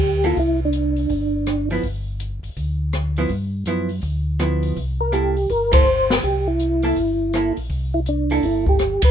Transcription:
Already playing: tonewheel organ D2 G4
0.23 hollow-body jazz guitar A#3 E4 A4, tonewheel organ F4, open hi-hat
0.37 tonewheel organ C2 E4, kick, open hi-hat
0.65 tonewheel organ D4
0.73 closed hi-hat
0.96 open hi-hat
1.09 tonewheel organ G1, kick, open hi-hat
1.47 cross-stick, closed hi-hat
1.70 hollow-body jazz guitar F3 B3 E4, open hi-hat
1.83 tonewheel organ G1, kick, open hi-hat
2.20 closed hi-hat
2.43 tonewheel organ G1, open hi-hat
2.57 tonewheel organ D2, kick, open hi-hat
2.93 cross-stick, closed hi-hat
3.16 hollow-body jazz guitar F3 B3 E4, open hi-hat
3.29 tonewheel organ G2, kick, open hi-hat
3.66 tonewheel organ F#2, hollow-body jazz guitar F3 B3 E4, closed hi-hat
3.89 open hi-hat
4.02 tonewheel organ D2, kick, open hi-hat
4.39 hollow-body jazz guitar F3 B3 E4, cross-stick, closed hi-hat
4.63 open hi-hat
4.77 tonewheel organ C2, kick, open hi-hat
5.01 tonewheel organ A#4
5.12 hollow-body jazz guitar A#3 E4 A4, tonewheel organ G4, closed hi-hat
5.37 open hi-hat
5.50 tonewheel organ G1 A#4, kick, open hi-hat
5.72 hollow-body jazz guitar A#3 E4 A4, tonewheel organ C5, kick, ride
6.10 tonewheel organ A#4, snare
6.23 tonewheel organ C2 G4, kick, open hi-hat
6.47 tonewheel organ E4
6.60 closed hi-hat
6.83 hollow-body jazz guitar A#3 E4 A4, open hi-hat
6.96 tonewheel organ G1, kick, open hi-hat
7.33 hollow-body jazz guitar A#3 E4 A4, cross-stick, closed hi-hat
7.57 tonewheel organ A#1, open hi-hat
7.70 tonewheel organ C2, kick, open hi-hat
7.94 tonewheel organ E4
8.06 tonewheel organ D4, closed hi-hat
8.30 hollow-body jazz guitar A#3 E4 A4, open hi-hat
8.43 tonewheel organ G1 E4, kick, open hi-hat
8.66 tonewheel organ G4, kick
8.79 cross-stick, closed hi-hat
9.02 tonewheel organ G1 B4, kick, ride

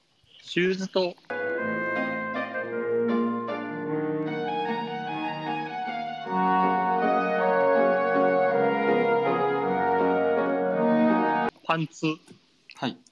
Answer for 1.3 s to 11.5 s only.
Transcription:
Already playing: harp G#2 B3 F4 B4, clarinet B4
1.40 harp A2
1.45 harp C4
1.49 harp F4
1.54 harp D#5
1.58 double bass section A1, cello section A2, clarinet C5
1.95 viola section C4, violin section D#5 F5
2.35 viola section C4, clarinet D5, violin section D#5 F5
2.54 harp A#2, clarinet C5
2.58 harp G#3
2.63 harp F4
2.67 harp D5
2.72 double bass section A#1, cello section A#2, clarinet A#4
3.09 viola section G#3, clarinet F4, violin section D5 F5
3.48 viola section G#3, clarinet D4, violin section D5 F5
3.69 harp D#3
3.73 harp F#3
3.78 harp F#4
3.82 harp A#4
3.86 double bass section D#2, cello section D#3, clarinet D4
4.27 viola section A#3, clarinet D#4, violin section F#5
4.47 violin section G#5
4.68 viola section A#3, violin section F#5 A#5
4.89 violin section F#5
5.07 double bass section D#2, cello section D#3, violin section G#5
5.26 violin section A#5
5.46 viola section A#3, violin section F#5 G#5
5.67 violin section F#5
5.87 viola section A#3, violin section F5 F#5
6.07 violin section F#5
6.25 double bass section F#1, harp F#2, cello section F#2, bassoon A#3, clarinet C#4, violin section F#4, trumpet section F#4, oboe F#5, flute A#5
6.44 harp F#3
6.63 viola section C#3 A#3, french horn section F#3 A#3, violin section C#4 F#4, harp F#4
6.82 harp A#4
7.02 viola section C#3 A#3, french horn section F#3 A#3, violin section C#4 F#4 D#5, harp F#4, trumpet section D#5, flute F#5
7.21 harp F#3
7.39 double bass section F#1, harp F#2, cello section F#2, trumpet section C#5, violin section C#5, flute A#5
7.57 harp C#3
7.75 viola section C#3 A#3, french horn section F#3 A#3, violin section C#4 F#4, harp F#4, flute G#5
7.95 harp A#4
8.14 viola section C#3 A#3, french horn section F#3 A#3, violin section C#4 F#4, harp F#4, flute F#5
8.33 harp F#3
8.50 double bass section C#2, cello section C#2, harp C#3, bassoon B3, clarinet C#4, violin section A#4, trumpet section A#4, flute F5, oboe F5
8.68 harp G#3
8.87 viola section C#3 B3, french horn section F3 B3, violin section C#4 F4, harp F4
9.07 harp B4
9.25 viola section C#3 B3, french horn section F3 B3, violin section C#4 F4 G#4, trumpet section G#4, harp G#4
9.44 harp F4
9.61 double bass section F#1, cello section F#2, harp F#2, bassoon A#3, violin section A#4, trumpet section A#4, flute F#5, oboe F#5
9.79 harp F#3
9.98 viola section C#3 A#3, french horn section F#3 C#4, harp C#4, violin section C#4 F#4, flute D#5
10.18 harp A#4
10.36 viola section C#3 A#3, french horn section F#3 C#4, violin section C#4 F#4, harp F#4, flute C#5
10.55 harp C#4
10.72 cello section D#2, double bass section D#2, harp D#3, bassoon A#3, clarinet D#4, violin section D#4, trumpet section D#4, flute D#5, oboe F#5
11.08 french horn section F#3 D#4, viola section F#3 A#3, violin section D#4 F#4, harp A#4, flute G#5
11.28 harp F#4

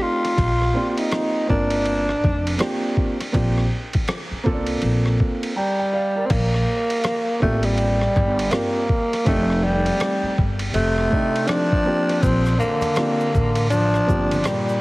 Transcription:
Already playing: grand piano A3 C4 D4 D#4 G4
0.02 tenor saxophone F4
0.25 cross-stick, ride
0.38 upright bass A#1, kick, ride
0.62 cross-stick
0.74 grand piano A#3 C4 F4 G4 D5
0.91 tenor saxophone F4
0.98 tenor saxophone D#4, ride
1.11 cross-stick, hi-hat pedal, ride
1.47 upright bass G1, grand piano A#3 C4 D4 F4 A#4, tenor saxophone D4, kick
1.70 ride
1.86 ride
2.09 cross-stick
2.24 upright bass F1, kick
2.47 ride
2.58 grand piano A#3 C4 D4 F4 G4, cross-stick, hi-hat pedal, ride
2.97 kick
3.21 cross-stick, ride
3.32 upright bass A#1, grand piano A#3 C4 D4 F4 G4, kick, ride
3.58 cross-stick
3.93 kick, ride
4.08 cross-stick, hi-hat pedal, ride
4.31 muted upright bass stroke
4.43 upright bass C2, grand piano A#3 C4 C#4 F4 A4, kick
4.51 grand piano D4
4.67 ride
4.82 upright bass A#1, ride
5.06 cross-stick
5.20 kick
5.43 ride
5.56 tenor saxophone G3, grand piano G5 A#5
5.79 grand piano G5
5.93 grand piano D5 F5
6.15 grand piano A#4 D5
6.26 tenor saxophone C4
6.30 upright bass A#1, tenor saxophone A#3, kick, crash, ride
6.54 cross-stick
6.90 ride
7.04 cross-stick, hi-hat pedal, ride
7.39 upright bass A1, tenor saxophone A3, grand piano A#3 C4 D4 F4 G4, kick
7.63 tenor saxophone G3, ride
7.78 ride
8.01 cross-stick
8.16 upright bass G1, kick
8.39 ride
8.50 grand piano A#3 C4 D4 F4 G4, tenor saxophone A#3, cross-stick, hi-hat pedal, ride
8.89 kick
9.13 cross-stick, ride
9.25 upright bass F1, grand piano A3 C4 D4 D#4 G4, tenor saxophone A3, kick, ride
9.50 cross-stick
9.64 tenor saxophone G3
9.86 ride
10.00 cross-stick, hi-hat pedal, ride
10.23 muted upright bass stroke
10.38 upright bass G1, kick
10.59 ride
10.73 upright bass F1, trombone C3, tenor saxophone A3, ride
10.98 cross-stick
11.10 grand piano A3 C4 D4 D#4 G4, kick
11.36 ride
11.47 trombone F3, tenor saxophone D4, cross-stick, hi-hat pedal, ride
11.72 kick
11.84 grand piano A#3 C4 D4 F4 G4
12.09 cross-stick, ride
12.21 upright bass A#1, trombone F3, tenor saxophone C4, kick, ride, maracas
12.46 cross-stick, maracas
12.58 trombone D3, tenor saxophone A#3, high conga, maracas
12.81 ride, high conga, maracas
12.95 grand piano A#3 C4 D4 F4 G4, cross-stick, hi-hat pedal, ride, maracas
13.20 maracas
13.35 upright bass A1, kick, low conga, maracas
13.55 ride, maracas
13.70 trombone F3, tenor saxophone D4, ride, high conga, maracas
13.94 cross-stick, maracas
14.07 upright bass G1, grand piano A#3 C4 D4 F4 G4, kick, maracas
14.31 ride, high conga, maracas
14.44 trombone A#2, tenor saxophone G3, cross-stick, hi-hat pedal, ride, maracas
14.69 maracas

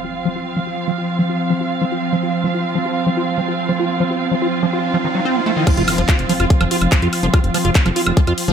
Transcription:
Already playing: ambient pad F3, string section C4 F4 F5, impact
0.04 acid bass F4
0.25 acid bass F3
0.36 acid bass F4
0.57 acid bass F3
0.67 acid bass F4
0.88 acid bass F3
0.98 acid bass F4
1.19 acid bass F3
1.29 acid bass F4
1.50 acid bass F3
1.61 acid bass F4
1.82 acid bass F3
1.92 acid bass F4
2.13 acid bass F3
2.23 acid bass F4
2.34 riser
2.44 acid bass F3
2.54 acid bass F4
2.75 acid bass F3
2.86 acid bass F4
3.06 acid bass F3
3.17 acid bass F4
3.38 acid bass F3
3.48 acid bass F4
3.69 acid bass F3
3.79 acid bass F4
4.00 acid bass F3
4.11 acid bass F4
4.32 acid bass F3
4.42 acid bass F4
4.63 acid bass F3
4.73 acid bass F4
4.94 acid bass F3
5.04 acid bass D#3
5.15 acid bass F#3
5.25 acid bass C4
5.36 acid bass A3
5.46 acid bass A3
5.57 acid bass D#3
5.67 acid bass F3, ambient pad F3, kick, closed hi-hat, crash, impact, high woodblock
5.77 analog synth bass F1, acid bass F4, closed hi-hat
5.88 open hi-hat, high woodblock
5.98 analog synth bass F1, acid bass F3, closed hi-hat
6.09 acid bass F4, kick, clap, closed hi-hat, high woodblock
6.19 analog synth bass F1, closed hi-hat
6.29 acid bass F3, open hi-hat
6.40 analog synth bass F1, acid bass F4, closed hi-hat, high woodblock
6.50 kick, closed hi-hat
6.61 analog synth bass F1, acid bass F3, closed hi-hat, high woodblock
6.71 acid bass F4, open hi-hat
6.81 analog synth bass F1, closed hi-hat, high woodblock
6.92 acid bass F3, kick, clap, closed hi-hat
7.02 analog synth bass F2, acid bass F4, closed hi-hat
7.13 open hi-hat, high woodblock
7.23 analog synth bass F1, acid bass F3, closed hi-hat
7.34 acid bass F4, kick, closed hi-hat, high woodblock
7.44 analog synth bass F1, closed hi-hat
7.54 acid bass F3, open hi-hat, high woodblock
7.65 analog synth bass F1, acid bass F4, closed hi-hat
7.75 kick, clap, closed hi-hat
7.86 analog synth bass F1, acid bass F3, closed hi-hat, high woodblock
7.96 acid bass F4, open hi-hat
8.06 analog synth bass F1, closed hi-hat, high woodblock
8.17 acid bass F3, kick, closed hi-hat
8.27 analog synth bass F2, acid bass F4, closed hi-hat, high woodblock
8.38 open hi-hat
8.48 analog synth bass D#1, acid bass F3, closed hi-hat

